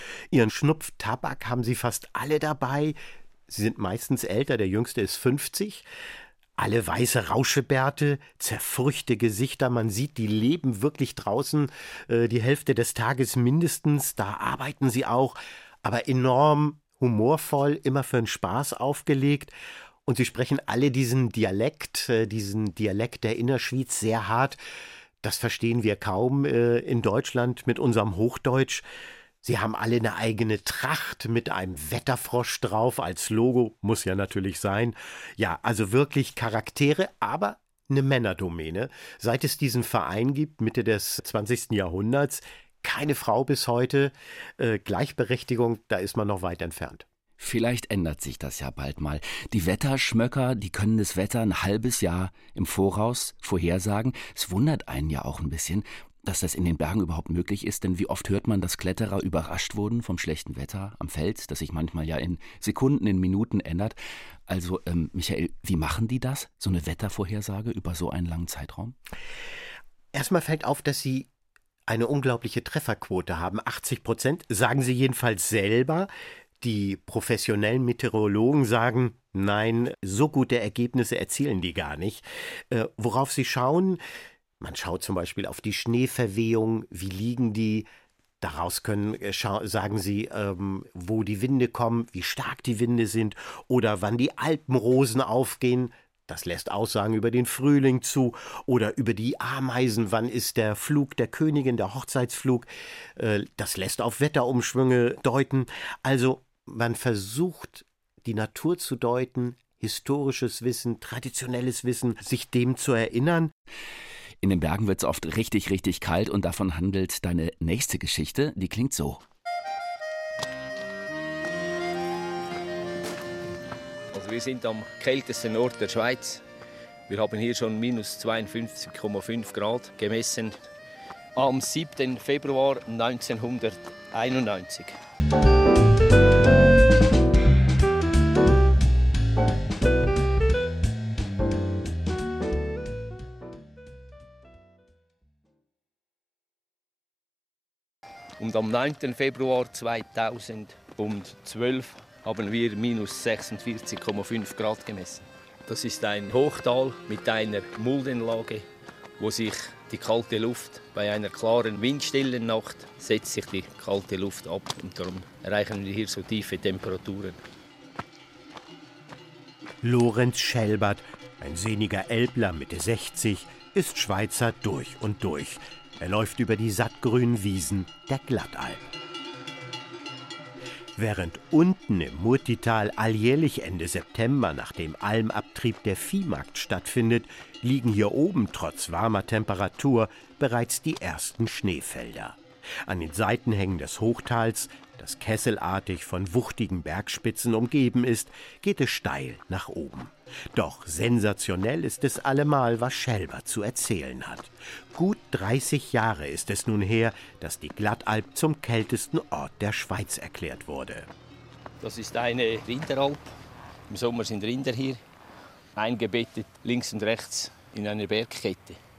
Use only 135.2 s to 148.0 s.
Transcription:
Already playing: D2
135.30 A3 D4 G4 C5 F#5, ride
135.42 B1 G4, ride
135.65 F#3 B3 E4 A4 D5, muted upright bass stroke
135.75 A1, hi-hat pedal, ride
135.88 F#1
135.97 D1 A4, ride
136.09 G1 F#3 B3 E4 A4 B4 D5, hi-hat pedal, ride
136.32 ride
136.44 F#1 G3 C4 F#4 B4 C5 E5, ride
136.77 A1, hi-hat pedal
136.90 snare
137.01 snare
137.11 B1 F#3 B3 E4 A4 D5, snare
137.34 muted upright bass stroke, kick, crash
137.45 C2
137.68 snare
137.79 E2 G4, hi-hat pedal, ride
138.01 E4, ride
138.13 D2, hi-hat pedal, ride
138.35 F#3 B3 E4 F#4 A4 D5, ride
138.46 C2 G4, ride
138.81 B1, hi-hat pedal, ride
139.14 A1, ride
139.36 A3 D4 G4 C5 F#5
139.48 G1, ride
139.70 muted upright bass stroke, snare
139.81 B1 F#3 B3 E4 A4 B4 D5, hi-hat pedal, ride
140.03 G4, kick
140.16 C2, hi-hat pedal, ride
140.37 A4, kick
140.49 E2, ride
140.54 B4
140.83 A2, hi-hat pedal, ride
141.18 G2, snare, ride
141.39 E3 A3 D4 G4 C5, kick
141.51 F#2, ride
141.85 E2, hi-hat pedal, ride
142.06 F#4, snare, ride
142.18 D#2, hi-hat pedal, ride
142.40 F#3 B3 E4 A4 D5, snare
142.52 D2, ride
142.77 B4
142.85 A1, hi-hat pedal, ride
143.11 F#4
143.19 B1, ride
143.41 F#3 B3 E4 A4 D5
143.53 D2, ride
143.77 B4
143.86 C2, hi-hat pedal, ride
144.09 D5, ride
144.20 B1, hi-hat pedal, ride
144.42 F#3 B3 E4 A4 D5 E5, ride
144.54 F#2, ride
144.78 B4
144.87 E2, hi-hat pedal, ride
145.10 ride
145.21 D2
145.44 E3 A3 D4 G4 C5, snare

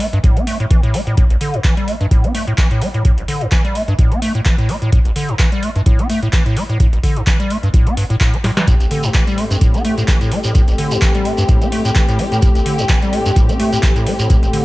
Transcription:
0.00 A3, open hi-hat
0.13 G2, closed hi-hat
0.24 A2, kick, closed hi-hat
0.37 C4, closed hi-hat
0.47 A3, open hi-hat
0.60 A2, closed hi-hat
0.71 E3, kick, closed hi-hat
0.83 A2, closed hi-hat
0.94 A3, open hi-hat
1.07 A2, closed hi-hat
1.17 A2, kick, closed hi-hat
1.30 A1, closed hi-hat
1.41 D3, open hi-hat
1.54 G2, closed hi-hat
1.64 E3, kick, clap, closed hi-hat
1.77 G3, closed hi-hat
1.88 A3, open hi-hat
2.01 G2, closed hi-hat
2.11 A2, kick, closed hi-hat
2.24 C4, closed hi-hat
2.35 A3, open hi-hat
2.47 A2, closed hi-hat
2.58 E3, kick, clap, closed hi-hat
2.71 A2, closed hi-hat
2.82 A3, open hi-hat
2.94 A2, closed hi-hat
3.05 A2, kick, closed hi-hat
3.18 A1, closed hi-hat
3.28 D3, open hi-hat
3.41 G2, closed hi-hat
3.52 E3, kick, clap, closed hi-hat
3.65 G3, closed hi-hat
3.75 A3, open hi-hat
3.88 G2, closed hi-hat
3.99 A2, kick, closed hi-hat
4.12 C4, closed hi-hat
4.22 A3, open hi-hat
4.35 A2, closed hi-hat
4.45 E3, kick, clap, closed hi-hat
4.58 A2, closed hi-hat
4.69 A3, open hi-hat
4.82 A2, closed hi-hat
4.92 A2, kick, closed hi-hat
5.05 A1, closed hi-hat
5.16 D3, open hi-hat
5.29 G2, closed hi-hat
5.39 E3, kick, clap, closed hi-hat
5.52 G3, closed hi-hat
5.63 A3, open hi-hat
5.76 G2, closed hi-hat
5.86 A2, kick, closed hi-hat
5.99 C4, closed hi-hat
6.10 A3, open hi-hat
6.23 A2, closed hi-hat
6.33 E3, kick, clap, closed hi-hat
6.46 A2, closed hi-hat
6.57 A3, open hi-hat
6.69 A2, closed hi-hat
6.80 A2, kick, closed hi-hat
6.93 A1, closed hi-hat
7.03 D3, kick, open hi-hat
7.16 G2, closed hi-hat
7.27 E3, kick, clap, closed hi-hat
7.40 G3, closed hi-hat
7.50 A3, open hi-hat
7.63 G2, closed hi-hat
7.74 A2, kick, closed hi-hat
7.87 C4, closed hi-hat
7.97 G2, open hi-hat
8.10 A2, closed hi-hat
8.21 A2, kick, clap, closed hi-hat
8.34 A3, closed hi-hat
8.44 A2, snare, open hi-hat
8.57 E3, snare, closed hi-hat
8.67 A2 A3 C4 G4, kick, closed hi-hat, shekere
8.80 A1, closed hi-hat, shekere
8.91 D3, open hi-hat
9.03 G2, closed hi-hat, shekere
9.14 E3, kick, clap, closed hi-hat, shekere
9.27 G3, closed hi-hat, shekere
9.38 A3, open hi-hat
9.51 G2, closed hi-hat, shekere
9.61 A2, kick, closed hi-hat, shekere
9.74 C4, closed hi-hat, shekere
9.85 A3, open hi-hat
9.98 A2, closed hi-hat, shekere
10.08 E3, kick, clap, closed hi-hat, shekere
10.21 A2, closed hi-hat, shekere
10.32 A3, open hi-hat
10.44 A2, closed hi-hat, shekere
10.55 A2, kick, closed hi-hat, shekere
10.68 A1, closed hi-hat, shekere
10.78 D3, open hi-hat
10.91 G2, closed hi-hat, shekere
11.02 E3, kick, clap, closed hi-hat, shekere
11.15 G3, closed hi-hat, shekere
11.25 A3, open hi-hat
11.38 G2, closed hi-hat, shekere
11.48 A2, kick, closed hi-hat, shekere
11.61 C4, closed hi-hat, shekere
11.72 A3, open hi-hat
11.85 A2, closed hi-hat, shekere
11.96 E3, kick, clap, closed hi-hat, shekere
12.09 A2, closed hi-hat, shekere
12.19 A3, open hi-hat
12.32 A2, closed hi-hat, shekere
12.42 A2, kick, closed hi-hat, shekere
12.55 A1, closed hi-hat, shekere
12.66 D3, open hi-hat
12.79 G2, closed hi-hat, shekere
12.89 E3, kick, clap, closed hi-hat, shekere
13.02 G3, closed hi-hat, shekere
13.13 A3, open hi-hat
13.26 G2, closed hi-hat, shekere
13.36 A2, kick, closed hi-hat, shekere
13.49 C4, closed hi-hat, shekere
13.60 A3, open hi-hat
13.72 A2, closed hi-hat, shekere
13.83 E3, kick, clap, closed hi-hat, shekere
13.96 A2, closed hi-hat, shekere
14.06 A3, open hi-hat
14.19 A2, closed hi-hat, shekere
14.30 kick, closed hi-hat, shekere
14.43 A1, closed hi-hat, shekere
14.53 D3, open hi-hat

